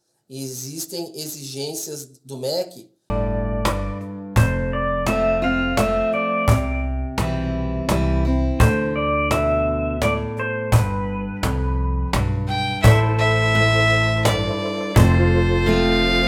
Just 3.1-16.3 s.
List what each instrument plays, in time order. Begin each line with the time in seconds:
Already playing: upright bass G1, steel-string acoustic guitar G2 A2, pedal steel guitar D5
3.65 steel-string acoustic guitar G2, cajon slap
4.01 cajon slap
4.36 upright bass F1, steel-string acoustic guitar F2, pedal steel guitar C5, cajon bass
4.73 pedal steel guitar D5
5.06 steel-string acoustic guitar F3 A3 C4 F4, pedal steel guitar E5, cajon slap
5.42 steel-string acoustic guitar C4 F4, pedal steel guitar F5
5.77 steel-string acoustic guitar F3 A3 C4 F4, pedal steel guitar E5, cajon slap
6.12 pedal steel guitar D5, cajon slap
6.48 upright bass C2, steel-string acoustic guitar C3, cajon bass
7.18 upright bass B1, steel-string acoustic guitar E3 G3 C4 E4, cajon slap
7.88 upright bass C2, steel-string acoustic guitar E3 G3 C4 E4, cajon slap
8.25 steel-string acoustic guitar C4 E4, cajon slap
8.60 upright bass D2, steel-string acoustic guitar D3, pedal steel guitar C5, cajon bass
8.96 pedal steel guitar D5
9.31 steel-string acoustic guitar B2, pedal steel guitar E5, cajon slap
10.02 steel-string acoustic guitar A2, pedal steel guitar D5, cajon slap
10.37 pedal steel guitar C5, cajon slap
10.72 upright bass G1, steel-string acoustic guitar G2, pedal steel guitar B4, cajon bass
11.43 upright bass C2, steel-string acoustic guitar F2, cajon slap
12.13 upright bass B1, steel-string acoustic guitar G2, cajon slap
12.48 fiddle G5, cajon slap
12.82 upright bass A1, steel-string acoustic guitar A2, pedal steel guitar E4 A4, tonewheel organ E4 A4 C5, fiddle E5, cajon bass
12.86 pedal steel guitar C5
13.18 fiddle E5
13.55 steel-string acoustic guitar A2, cajon slap
14.25 steel-string acoustic guitar G2, fiddle D5, cajon slap
14.96 upright bass F1, steel-string acoustic guitar F2, pedal steel guitar E4 A4 C5, tonewheel organ F4 A4 C5, fiddle C5, cajon bass
15.16 pedal steel guitar F4
15.66 steel-string acoustic guitar F3 A3 C4 F4, fiddle F5, cajon slap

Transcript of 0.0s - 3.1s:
existem exigências do MEC